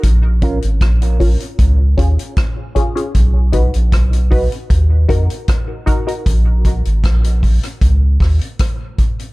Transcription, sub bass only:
\new Staff \with { instrumentName = "Sub bass" } { \clef bass \time 4/4 \key bes \phrygian \tempo 4 = 77 bes,,8. aes,,16 bes,,8. r16 des,8 ees,16 r4 r16 | b,,8. bes,,16 b,,8. r16 ees,8 f,16 r4 r16 | bes,,8. aes,,16 bes,,8. r16 des,8 ees,16 r4 r16 | }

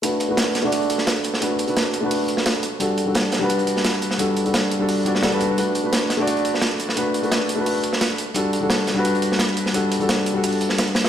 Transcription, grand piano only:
\new Staff \with { instrumentName = "Grand piano" } { \time 4/4 \key b \phrygian \tempo 4 = 173 <a d' fis' b'>8. <a d' fis' b'>4 <a d' fis' d''>2~ <a d' fis' d''>16 | <a d' fis' b'>8. <a d' fis' b'>4 <a d' fis' b'>4.~ <a d' fis' b'>16 r8 | <g d' fis' a'>8. <g d' fis' a'>4 <g d' fis' b'>2~ <g d' fis' b'>16 | <g d' fis' a'>8. <g d' fis' a'>4 <g d' fis' a'>8. <g d' fis' d''>8 <g d' fis' a'>16 <g d' fis' b'>8. |
<a d' fis' b'>8. <a d' fis' b'>4 <a d' fis' d''>2~ <a d' fis' d''>16 | <a d' fis' b'>8. <a d' fis' b'>4 <a d' fis' b'>4.~ <a d' fis' b'>16 r8 | <g d' fis' a'>8. <g d' fis' a'>4 <g d' fis' b'>2~ <g d' fis' b'>16 | <g d' fis' a'>8. <g d' fis' a'>4 <g d' fis' a'>2~ <g d' fis' a'>16 | }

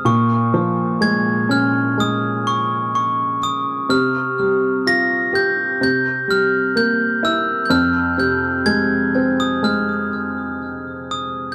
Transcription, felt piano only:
\new Staff \with { instrumentName = "Felt piano" } { \clef bass \time 4/4 \key f \minor \tempo 4 = 62 bes,8 f8 aes8 des'8 aes2 | c8 g8 f'8 g'8 c8 g8 bes8 e'8 | f,8 c8 aes8 c'8 aes2 | }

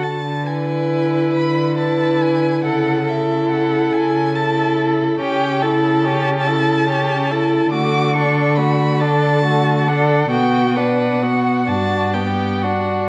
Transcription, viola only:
\new Staff \with { instrumentName = "Viola" } { \time 6/8 \key a \major \tempo 4. = 46 r8 e'4. e'4 | e'8 e'4. e'4 | \key d \major cis'8 e'8 cis'8 e'8 cis'8 e'8 | a8 d'8 a8 d'8 a8 d'8 |
b8 d'8 b8 d'8 b8 d'8 | }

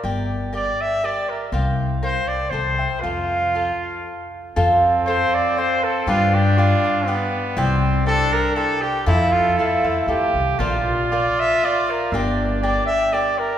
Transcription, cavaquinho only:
\new Staff \with { instrumentName = "Cavaquinho" } { \time 3/4 \key f \major \tempo 4 = 119 <g' bes' d'' g''>4 <g' bes' d'' g''>4 <g' bes' d'' g''>4 | <bes' c'' f'' g''>4 <bes' c'' f'' g''>4 <a' c'' e'' g''>8 <c'' e'' g''>8 | <f' a' c'' f''>4 <f' a' c'' f''>4 r4 | <f' a' c'' f''>4 <f' a' c'' f''>4 <f' a' c'' f''>4 |
<f' g' b' d''>4 <f' g' b' d''>8 <g' b' d''>8 <f' g' b' d''>4 | <e' g' c'' d''>4 <e' g' c'' d''>8 <g' c'' d''>8 <e' g' c'' d''>8 <g' c'' d''>8 | <f' a' c'' f''>4 <f' a' c'' f''>8 <a' c'' f''>8 <f' a' c'' f''>4 | <f' bes' c'' d''>4 <f' bes' c'' d''>4 <f' bes' c'' d''>8 <bes' c'' d''>8 |
<g' bes' d'' g''>4 <g' bes' d'' g''>8 <g' d'' g''>8 <g' bes' d'' g''>4 | }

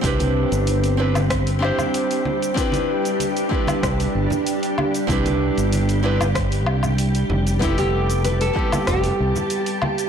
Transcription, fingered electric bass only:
\new Staff \with { instrumentName = "Fingered electric bass" } { \clef bass \time 4/4 \key c \major \tempo 4 = 95 c,8. g,,2 r4 r16 | r2 c,16 r16 g,,16 r4 r16 | c,8. g,,4.~ g,,16 c,4 f,,8~ | f,,4. r8 f,,16 r16 c,16 r4 r16 | }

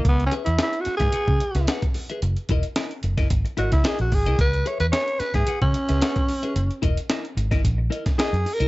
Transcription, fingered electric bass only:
\new Staff \with { instrumentName = "Fingered electric bass" } { \clef bass \time 4/4 \key cis \dorian \tempo 4 = 111 cis,8 r16 e,16 r8. gis,16 r16 cis16 r16 cis,16 r4 | fis,,16 r16 e,,16 r8. fis,,8 gis,,16 r16 gis,,16 cis,16 r16 ais,,16 gis,,16 bis,,16 | cis,8 r16 e,16 r8. gis,16 r16 cis16 r16 cis,16 r4 | fis,,16 r16 e,,16 r8. gis,,8 ais,,8 r8. fis,16 r16 bis,,16 | }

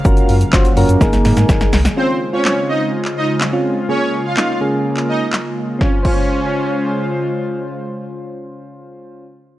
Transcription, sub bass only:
\new Staff \with { instrumentName = "Sub bass" } { \clef bass \time 4/4 \key des \major \tempo 4 = 125 ges,,8 ges,8 ges,,8 ges,16 ges,16 aes,,8 aes,16 aes,16 aes,,8 c,8 | r1 | r1 | r1 |
r1 | }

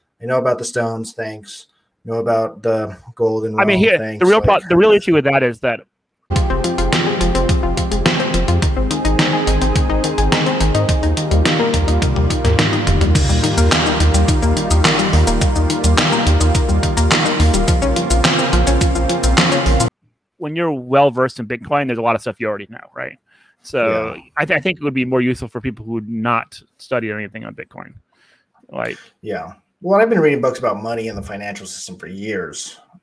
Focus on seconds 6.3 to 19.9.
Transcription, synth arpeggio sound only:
\new Staff \with { instrumentName = "Synth arpeggio sound" } { \clef bass \time 4/4 \key ees \mixolydian \tempo 4 = 106 f16 c'16 f16 f'16 f16 aes16 f16 c'16 f16 f'16 f16 aes16 f16 c'16 f16 f'16 | ees16 c'16 ees16 ees'16 ees16 aes'16 ees16 c'16 ees16 ees'16 ees16 aes'16 ees16 c'16 ees16 ees'16 | ees16 ees'16 ees16 g16 ees16 bes16 ees16 ees'16 ees16 g16 ees16 bes16 ees16 ees'16 ees16 g16 | ees16 g16 ees16 bes16 ees16 ees'16 ees16 g16 ees16 bes16 ees16 ees'16 ees16 g16 ees16 bes16 |
ees16 ees'16 ees16 g16 ees16 bes16 ees16 ees'16 ees16 g16 ees16 bes16 ees16 ees'16 ees16 g16 | f16 des'16 f16 f'16 f16 c'16 f16 des'16 f16 f'16 f16 c'16 f16 des'16 f16 f'16 | }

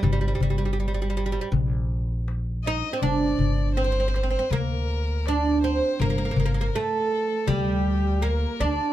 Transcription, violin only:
\new Staff \with { instrumentName = "Violin" } { \time 4/4 \tempo 4 = 81 r2. r8 ees''8 | d''4 c''8. c''16 bes'4 d''8 c''8 | bes'8. bes'16 a'4 g'4 bes'8 d''8 | }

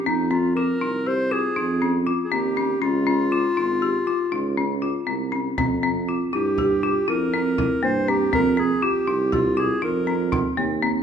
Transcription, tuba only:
\new Staff \with { instrumentName = "Tuba" } { \clef bass \time 11/8 \key f \minor \tempo 4 = 120 f,4. c,4. f,4. ees,4 | des,4. aes,,4 r8 des,4. c,4 | f,4. g,4. f,4. g,4 | f,4 r8 c,4. f,4. ees,4 | }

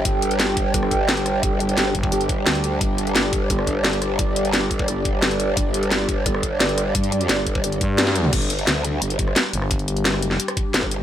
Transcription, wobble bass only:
\new Staff \with { instrumentName = "Wobble bass" } { \clef bass \time 4/4 \key c \dorian \tempo 4 = 174 g,,1 | g,,4 g,,8 r8 g,,4 d,4 | g,,1 | g,,1 |
g,,1 | g,4 g,,4. r4. | g,,4 d,4 g,,8 g,,8 r4 | r2. g,,4 | }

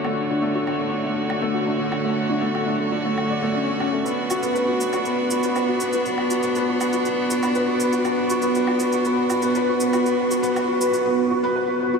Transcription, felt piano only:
\new Staff \with { instrumentName = "Felt piano" } { \time 4/4 \key b \minor \tempo 4 = 120 a16 r16 d'16 a16 fis'16 d'16 a16 d'16 a16 r16 d'16 a16 fis'16 d'16 a16 d'16 | a16 r16 d'16 a16 fis'16 d'16 a16 d'16 a16 r16 d''16 a16 cis'16 r16 cis'16 a16 | b16 r16 fis'16 b16 b'16 fis'16 b16 fis'16 b16 r16 fis'16 b16 b'16 fis'16 b16 fis'16 | b16 r16 fis'16 b16 b'16 fis'16 b16 fis'16 b16 r16 fis'16 b16 b'16 fis'16 b16 fis'16 |
b16 r16 fis'16 b16 b'16 fis'16 b16 fis'16 b16 r16 fis'16 b16 b'16 fis'16 b16 fis'16 | b16 r16 fis'16 b16 b'16 fis'16 b16 fis'16 b16 r16 fis'16 b16 b'16 fis'16 b16 fis'16 | }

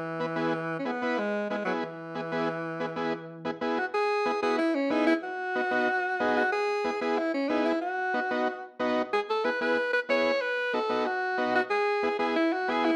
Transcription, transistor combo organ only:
\new Staff \with { instrumentName = "Transistor combo organ" } { \time 4/4 \key e \major \tempo 4 = 185 r8 <b e' b'>8 <b e' gis'>8 r4 <b e' gis'>8 <b e' b'>8 r8 | r8 <b e' gis'>8 <b e' gis'>8 r4 <b e' gis'>8 <b e' gis'>8 r8 | r8 <b e' gis'>8 <b e' gis'>8 r4 <b e' gis'>8 <b e' gis'>8 r8 | r4 <b e' gis'>8 <b e' fis'>8 r4 <b e' gis'>8 r8 |
r4 <b dis' fis'>8 <b dis' fis'>8 r4 <b dis' gis'>8 r8 | r4 <b e' gis'>8 <b e' gis'>8 r4 <b e' gis'>8 r8 | r4 <b dis' fis'>8 <b dis' fis'>8 r4 <b dis' fis'>8 r8 | r4 <b e' gis'>8 <b e' gis'>8 r4 <b e' gis'>8 r8 |
r4 <b dis' fis'>8 <b dis' fis'>8 r4 <b dis' fis'>8 r8 | r4 <b e' gis'>8 <b e' gis'>8 r4 <b e' gis'>8 r8 | }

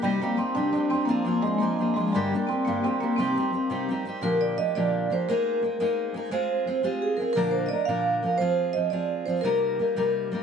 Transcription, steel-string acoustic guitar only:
\new Staff \with { instrumentName = "Steel-string acoustic guitar" } { \time 6/8 \key c \minor \tempo 4. = 115 <c g c' ees' g'>8 <g c' ees' g'>8 <g c' ees' g'>8 <c g c' ees' g'>8 <g c' ees' g'>8 <g c' ees' g'>8 | <f c' f' aes'>8 <f c' f' aes'>8 <f c' f' aes'>8 <f c' f' aes'>8 <f c' f' aes'>8 <f c' f' aes'>8 | <g, d g bes d' g'>8 <g bes d' g'>8 <g bes d' g'>8 <g, d g bes d' g'>8 <g bes d' g'>8 <g bes d' g'>8 | <c g c' ees' g'>8 <g c' ees' g'>8 <g c' ees' g'>8 <c g c' ees' g'>8 <g c' ees' g'>8 <g c' ees' g'>8 |
<bes, d f bes d' g'>4 <f bes d' g'>8 <bes, d f bes d' g'>4 <f bes d' g'>8 | <aes bes ees' aes'>4 <aes bes ees' aes'>8 <aes bes ees' aes'>4 <aes bes ees' aes'>8 | <aes c' f' aes'>4 <aes c' f' aes'>8 <aes c' f' aes'>4 <aes c' f' aes'>8 | <bes, d f bes d' bes'>4 <f bes d' bes'>8 <bes, d f bes d' bes'>4 <f bes d' bes'>8 |
<f c' f' aes'>4 <f c' f' aes'>8 <f c' f' aes'>4 <f c' f' aes'>8 | <c g bes ees' bes'>4 <g bes ees' bes'>8 <c g bes ees' bes'>4 <g bes ees' bes'>8 | }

